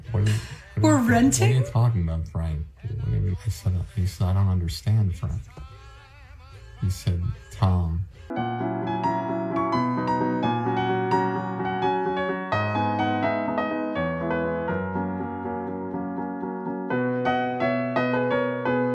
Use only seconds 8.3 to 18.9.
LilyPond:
<<
  \new Staff \with { instrumentName = "Grand piano" } { \time 3/4 \key b \major \tempo 4 = 86 fis''8. gis''16 ais''8. cis'''16 b''8 ais''8 | gis''8 fis''8 ais''8. fis''16 gis''8 cis''8 | \tuplet 3/2 { dis''8 gis''8 fis''8 } e''8 dis''8 cis''8 b'8 | ais'2~ ais'8 r8 |
<fis' b'>8 <dis'' fis''>8 <cis'' e''>8 <b' dis''>16 <gis' b'>16 <ais' cis''>8 <gis' b'>8 | }
  \new Staff \with { instrumentName = "Grand piano" } { \time 3/4 \key b \major \tuplet 3/2 { ais,8 <fis cis' e'>8 <fis cis' e'>8 <fis cis' e'>8 <fis cis' e'>8 <fis cis' e'>8 b,8 <fis b dis'>8 <fis b dis'>8 } | \tuplet 3/2 { ais,8 <fis cis' fis'>8 <fis cis' fis'>8 <fis cis' fis'>8 <fis cis' fis'>8 <fis cis' fis'>8 <fis cis' fis'>8 <fis cis' fis'>8 <fis cis' fis'>8 } | \tuplet 3/2 { gis,8 <gis b dis'>8 <gis b dis'>8 <gis b dis'>8 <gis b dis'>8 <gis b dis'>8 e,8 <gis b e'>8 <gis b e'>8 } | \tuplet 3/2 { fis,8 <fis ais cis'>8 <fis ais cis'>8 <fis ais cis'>8 <fis ais cis'>8 <fis ais cis'>8 <fis ais cis'>8 <fis ais cis'>8 <fis ais cis'>8 } |
b,8 b,8 b,8 b,8 b,8 b,8 | }
>>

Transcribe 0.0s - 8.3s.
What? Are, you- what We're you- renting? What are you talking about, Frank?" What are you- He said, "He said I don't understand, Frank." He said, "Tom,